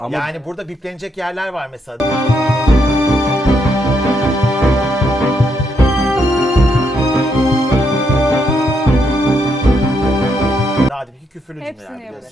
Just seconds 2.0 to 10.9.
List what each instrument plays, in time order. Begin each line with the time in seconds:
Already playing: string section C4 G4 C5 G5, trumpet D4, viola section D#4, violin section G4 C5 D6, french horn section D5
2.09 cello section C3, viola section C4
2.28 french horn section D#4, trumpet D#4, violin section D#6, taiko mid
2.48 taiko mid
2.67 tuba C2, double bass section C2, cello section C3, viola section B3 D4, french horn section D4, trumpet D4, string section D4 B4, violin section D5 D6, taiko
2.87 cello section C3, viola section G3
3.07 tuba C2, double bass section C2, cello section C3, viola section D3
3.26 cello section C3, viola section G3
3.44 tuba C2, double bass section C2, cello section C3, trumpet G3, french horn section G3, viola section B3, violin section G5, taiko
3.65 cello section C3, viola section G3, taiko mid
3.84 tuba C2, double bass section C2, cello section C3, viola section D3
4.04 cello section C3, viola section B3
4.23 tuba C2, double bass section C2, cello section C3, viola section G3
4.43 taiko mid
4.62 tuba C2, double bass section C2, cello section C3, viola section B3
4.81 cello section C3, viola section G3
5.01 tuba C2, double bass section C2, cello section C3, viola section D3, taiko mid
5.20 cello section C3, viola section B3
5.40 taiko mid
5.59 taiko mid
5.78 tuba C2, double bass section C2, timpani C3, cello section C3, string section C4 G4 C5 G5, viola section C4 D#4, trumpet G4, violin section G4 G5 G6, french horn section G4, taiko
5.98 cello section C3, viola section G3
6.16 tuba C2, double bass section C2, cello section C3, viola section D#3, trumpet F4, french horn section F4, violin section F6
6.36 cello section C3, viola section G3
6.55 tuba C2, double bass section C2, cello section C3, viola section C4, taiko
6.75 cello section C3, viola section G3, taiko mid
6.95 tuba C2, double bass section C2, cello section C3, viola section D#3, trumpet D#4, french horn section D#4, violin section D#6
7.13 cello section C3, viola section C4
7.32 tuba C2, double bass section C2, cello section C3, viola section G3, french horn section C4, trumpet C4, violin section C6
7.52 taiko mid
7.71 tuba C2, double bass section C2, cello section C3, viola section C4, trumpet D4, french horn section D5, violin section D6
7.91 cello section C3, viola section G3
8.09 tuba C2, double bass section C2, cello section C3, viola section D#3, taiko mid
8.29 cello section C3, viola section C4
8.47 french horn section D#4, trumpet D#4, violin section D#6, taiko mid
8.67 taiko mid
8.86 tuba C2, double bass section C2, timpani C3, cello section C3, viola section B3 D4, french horn section D4, trumpet D4, string section D4 B4, violin section D6, taiko
9.06 cello section C3, viola section G3
9.25 double bass section C2, tuba C2, cello section C3, viola section D3
9.44 cello section C3, viola section G3
9.63 double bass section C2, tuba C2, cello section C3, trumpet G3, french horn section G3, viola section B3, violin section G5, taiko
9.82 cello section C3, viola section G3, taiko mid
10.02 tuba C2, double bass section C2, cello section C3, viola section D3
10.20 cello section C3, viola section B3
10.39 tuba C2, double bass section C2, cello section C3, viola section G3
10.60 taiko mid
10.78 tuba C2, double bass section C2, cello section C3, viola section B3